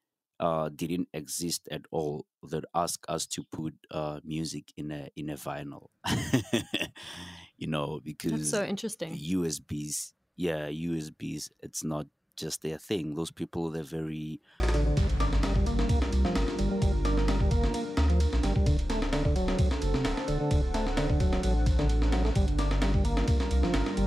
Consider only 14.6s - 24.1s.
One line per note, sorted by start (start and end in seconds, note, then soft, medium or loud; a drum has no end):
14.60 14.91 A1 loud
14.60 14.93 D4 medium
14.60 14.93 A4 medium
14.60 14.93 C5 medium
14.60 14.93 F#5 medium
14.60 snare medium
14.60 ride medium
14.69 snare medium
14.69 ride medium
14.74 14.84 D3 medium
14.74 snare soft
14.74 ride medium
14.86 14.96 D3 medium
14.97 15.83 G1 loud
14.97 18.62 G3 medium
14.97 15.07 G3 medium
14.97 24.06 D4 medium
14.97 18.62 F4 medium
14.97 18.62 A#4 loud
14.97 kick loud
14.97 ride medium
14.97 impact medium
15.09 ride soft
15.20 15.32 D4 medium
15.20 snare medium
15.20 ride medium
15.33 snare soft
15.43 15.53 G3 medium
15.43 snare loud
15.43 ride medium
15.56 15.65 G3 medium
15.56 kick loud
15.66 15.88 A#3 medium
15.66 ride medium
15.79 snare medium
15.89 15.99 A#3 medium
15.89 kick loud
15.89 ride medium
16.02 snare medium
16.12 16.24 C2 medium
16.12 ride medium
16.25 16.33 G1 soft
16.25 16.35 F3 medium
16.25 snare soft
16.35 16.44 G1 medium
16.35 snare loud
16.35 ride medium
16.48 snare soft
16.59 16.67 G1 medium
16.59 16.69 G3 medium
16.59 ride medium
16.71 16.81 G3 medium
16.82 17.68 G1 loud
16.82 16.92 G3 medium
16.82 kick loud
16.82 ride medium
17.05 17.17 D4 medium
17.05 snare soft
17.05 ride medium
17.17 snare soft
17.28 17.38 G3 medium
17.28 snare loud
17.28 ride medium
17.40 17.50 G3 medium
17.40 kick loud
17.51 17.73 A#3 medium
17.51 kick loud
17.51 ride medium
17.63 snare soft
17.74 17.84 A#3 medium
17.74 ride medium
17.97 18.26 D2 loud
17.97 snare loud
17.97 ride medium
18.10 18.20 F3 medium
18.10 ride soft
18.20 ride medium
18.32 18.40 A#1 medium
18.32 snare soft
18.43 18.51 G1 medium
18.43 18.53 G3 medium
18.43 snare soft
18.43 ride medium
18.56 18.66 G3 medium
18.56 kick loud
18.66 19.53 D1 loud
18.66 18.76 D3 medium
18.66 22.32 A4 medium
18.66 22.32 C5 medium
18.66 22.32 F#5 medium
18.66 kick loud
18.66 ride medium
18.79 ride soft
18.90 19.01 A3 medium
18.90 snare medium
18.90 ride medium
19.02 snare medium
19.13 19.23 D3 medium
19.13 snare loud
19.13 ride medium
19.25 19.35 D3 medium
19.25 kick medium
19.36 19.58 F#3 medium
19.36 ride medium
19.48 snare medium
19.59 19.69 F#3 medium
19.59 kick loud
19.59 ride medium
19.71 snare medium
19.82 19.93 F#1 medium
19.82 ride medium
19.94 20.03 D1 soft
19.94 20.04 C3 medium
19.94 snare soft
20.05 20.13 D1 medium
20.05 snare loud
20.05 ride medium
20.17 snare soft
20.28 20.36 D1 medium
20.28 20.38 D3 medium
20.28 ride medium
20.40 20.50 D3 medium
20.51 21.37 D1 loud
20.51 20.61 D3 medium
20.51 kick loud
20.51 ride medium
20.74 20.86 A3 medium
20.74 snare soft
20.74 ride medium
20.86 snare soft
20.97 21.07 D3 medium
20.97 snare loud
20.97 ride medium
21.10 21.19 D3 medium
21.10 kick loud
21.20 21.42 F#3 medium
21.20 kick loud
21.20 ride medium
21.33 snare soft
21.43 22.30 A1 loud
21.43 21.53 F#3 medium
21.43 ride medium
21.66 kick loud
21.66 ride medium
21.79 21.87 D3 loud
21.79 snare soft
21.89 ride medium
22.02 snare soft
22.12 22.23 F#3 medium
22.12 snare loud
22.12 ride medium
22.25 22.30 A3 medium
22.25 snare soft
22.35 23.22 G1 loud
22.35 22.46 G3 medium
22.35 24.06 G3 medium
22.35 24.06 F4 medium
22.35 24.06 A#4 medium
22.35 kick loud
22.35 ride medium
22.48 ride soft
22.58 22.70 D4 medium
22.58 snare medium
22.58 ride medium
22.71 snare medium
22.82 22.92 G3 medium
22.82 snare loud
22.82 ride medium
22.94 23.04 G3 medium
22.94 kick loud
23.05 23.27 A#3 medium
23.05 ride medium
23.17 snare medium
23.28 23.38 A#3 medium
23.28 kick loud
23.28 ride medium
23.40 snare medium
23.51 23.62 C2 medium
23.51 ride medium
23.63 23.72 G1 soft
23.63 23.73 F3 medium
23.63 snare soft
23.74 23.82 G1 medium
23.74 snare loud
23.74 ride medium
23.86 snare soft
23.97 24.05 G1 medium
23.97 24.06 G3 medium
23.97 ride medium